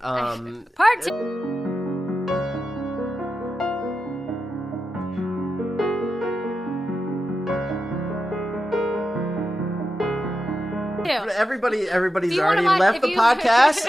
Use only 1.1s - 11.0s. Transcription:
Already playing: F#2 C#3 F#3 A#3 F#4 C#5 D#5
1.20 A#3
1.43 C#3
1.65 F#3
1.86 C#3
2.08 F#3
2.28 C#2 C#5
2.54 G#2
2.76 C#3
2.98 B3
3.19 F4
3.41 B3
3.60 F4 F5
3.82 B3
4.06 C#3
4.28 G#2
4.50 C#3
4.72 G#2
4.94 F#2
5.17 F#3
5.37 C#3
5.59 A#3
5.79 F#4 G#4
6.01 A#3
6.21 F#4 A#4
6.44 A#3
6.66 C#3
6.88 F#3
7.07 C#3
7.29 F#3
7.47 C#2 C#5
7.69 G#2
7.91 F3
8.10 G#3
8.32 G#4
8.53 G#3
8.72 G#4 A#4
8.94 G#3
9.15 F3
9.37 G#2
9.59 F3
9.80 G#2
10.00 C#2 G#4
10.24 F3
10.47 G#2
10.72 G#3
10.98 G#4

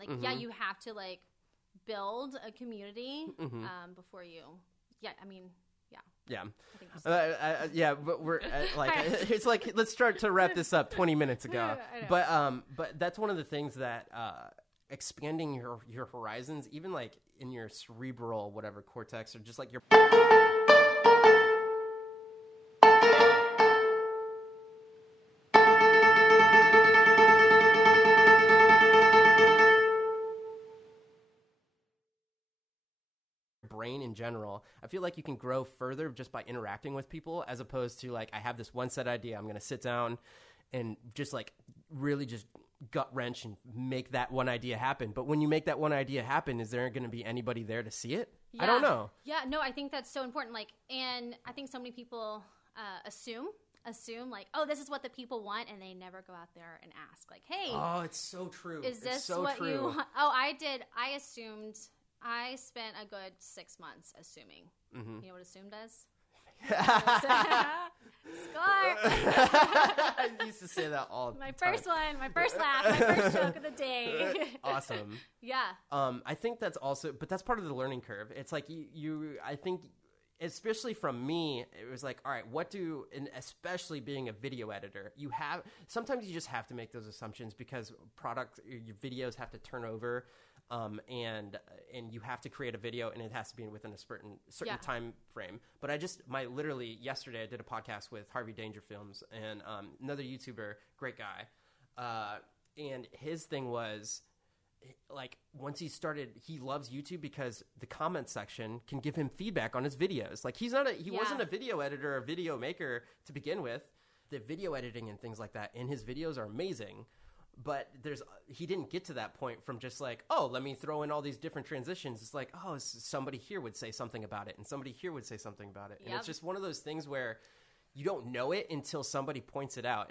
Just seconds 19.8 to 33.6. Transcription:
19.91 A4
20.12 A#4
20.31 A4
20.68 D5
21.04 A#4
21.24 A4
22.83 A4
23.01 A#4 A#5
23.07 A5
23.12 D5 E5 F5
23.18 A#4 D5
23.58 A4
25.54 A4
25.67 A4
25.80 A4
25.93 A4
26.02 A4
26.16 A4
26.30 A4
26.39 A4
26.53 A4
26.62 A4
26.73 A4
26.84 A4
26.94 A4
27.06 A4
27.18 A4
27.28 A4
27.39 A4
27.50 A4
27.60 A4
27.74 A4
27.85 A4
27.94 A4
28.05 A4
28.17 A4
28.27 A4
28.39 A4
28.49 A4
28.59 A4
28.69 A4
28.81 A4
28.93 A4
29.02 A4
29.13 A4
29.25 A4
29.38 A4
29.47 A4
29.58 A4

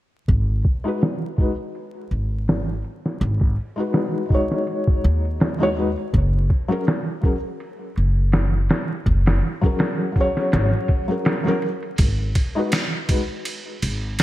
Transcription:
0.28 G#1, kick, ride
0.64 kick, ride
0.84 G#3 D#4 F#4 B4
1.02 snare, ride
1.36 G#3 D#4 F#4, kick, ride
1.41 B4
1.75 ride
2.11 G#1, ride
2.48 snare, ride
2.84 ride
3.06 snare
3.20 G#1, ride
3.41 kick
3.56 open hi-hat
3.76 G#3 D#4 F#4
3.80 B4
3.93 snare, ride
4.26 G#3 D#4
4.30 F#4, kick, ride
4.34 C#5
4.51 snare
4.67 ride
4.88 kick
5.04 D#2, ride
5.25 ride
5.40 snare, ride
5.59 G#3 D#4 F#4, snare
5.63 C#5
5.75 G#3 D#4 F#4, ride
5.79 B4
5.97 ride
6.13 F#1, kick, ride
6.50 kick, ride
6.68 F#3 C#4 G#4 A#4
6.87 snare, ride
7.21 F#3 C#4 G#4 A#4, kick, ride
7.60 ride
7.96 F#1, ride
8.32 snare, ride
8.69 snare, ride
9.06 F#1, kick, ride
9.26 snare, ride
9.61 F#3 C#4 G#4, kick, ride
9.66 A#4
9.79 snare, ride
10.12 F#3 C#4, kick, ride
10.18 G#4 C#5
10.37 snare
10.52 G#1, snare, ride
10.88 kick, ride
11.08 F#3 C#4 G#4
11.12 A#4
11.25 snare, ride
11.44 F#3 C#4 G#4, snare
11.48 A#4
11.62 ride
11.83 ride
11.98 G#1, kick, ride
12.35 kick, ride
12.55 G#3 D#4 F#4 B4
12.72 snare, ride
13.06 G#3 D#4 F#4 B4, kick, ride
13.45 ride
13.82 G#1, ride
14.19 ride

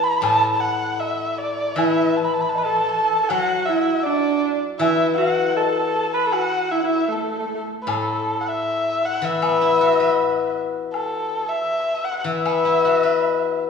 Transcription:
Already playing: E3
0.04 B5
0.22 A2 A5, high woodblock
0.56 A5
0.60 F#5
1.00 E5, low woodblock
1.38 D5
1.76 E3 E4 E5, high woodblock
2.17 A5
2.25 B5
2.34 A5
2.41 B5
2.49 A5
2.55 B4 B5, low woodblock
2.63 A4 A5
2.92 A5
3.24 A4
3.29 F#3 F#4 F#5, high woodblock
3.66 E4 E5
4.03 D4 D5, low woodblock
4.79 E3 E4 E5, high woodblock
5.17 F#4 F#5
5.57 A4 A5, low woodblock
5.64 A4
5.72 A4
5.79 A4
5.87 A4
5.95 A4
6.00 A4
6.14 B4 B5
6.27 A4
6.32 F#4 F#5, high woodblock
6.71 E4 E5
6.80 E4 F#5
6.85 E5
7.08 A3
7.12 A4
7.16 A3
7.23 A3
7.31 A3
7.39 A3
7.46 A3
7.54 A3
7.82 B4
7.87 A2 A4, high woodblock
8.42 F#5
8.49 E5
9.06 F#5
9.22 E3 E5
9.42 B3, high woodblock
9.61 E4
9.81 F#4
10.00 B4
10.94 A4, high woodblock
11.49 E5
12.05 F#5
12.19 F#5
12.24 E3 E5
12.45 B3, high woodblock
12.65 E4
12.85 F#4
13.03 B4
13.21 low woodblock

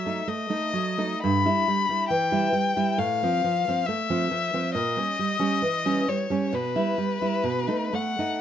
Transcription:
Already playing: F#3 E5
0.06 A3 D#4
0.27 A3 D#5
0.50 A3 D#4
0.73 F#3
0.98 A3 D#4
1.23 G2 B5
1.45 G3 E4
1.68 G3
1.89 G3 E4
2.09 E3 G5
2.32 G3 E4
2.52 G3
2.77 G3 E4
2.98 A2 F5
3.23 F3 C4
3.44 F3
3.68 F3 C4
3.87 A3 E5
4.10 F3 C4
4.31 F3
4.54 F3 C4
4.74 A#2 D#5
4.97 G3 C#4
5.19 G3
5.39 G3 C#4
5.62 E3
5.85 G3 C#4
6.08 G3 C#5
6.30 G3 C#4
6.53 B2 B4
6.76 G3 E4
6.98 G3
7.21 G3 E4
7.44 B2
7.68 A3 D#4
7.93 A3 F#5
8.19 A3 D#4

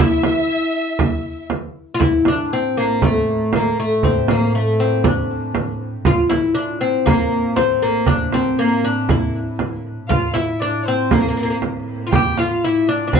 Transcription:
0.00 E4 E5
0.23 frame drum
0.99 frame drum
1.50 frame drum
1.94 F4
2.00 A2 E4, frame drum
2.25 D4, frame drum
2.53 C4
2.77 A#3
3.02 A3, frame drum
3.53 A#3, frame drum
3.80 A3
4.03 C4, frame drum
4.28 A#3, frame drum
4.55 A3
4.80 C4
5.04 D4, frame drum
5.55 frame drum
6.05 A2 F4, frame drum
6.29 E4, frame drum
6.55 D4
6.81 C4
7.06 A#3, frame drum
7.56 C4, frame drum
7.82 A#3
8.06 D4, frame drum
8.32 C4, frame drum
8.59 A#3
8.85 D4
9.09 E4, frame drum
9.59 frame drum
10.09 A2 F4 F5, frame drum
10.34 E4 E5, frame drum
10.60 D4 D5
10.85 C4 C5
11.11 A#3 A#4, frame drum
11.21 A#3
11.28 A#3
11.37 A#3
11.43 A#3
11.50 A#3
11.62 frame drum
12.07 F4
12.12 G4 G5, frame drum
12.37 F4 F5, frame drum
12.64 E4 E5
12.89 D4 D5
13.07 D4
13.13 C4 C5, frame drum

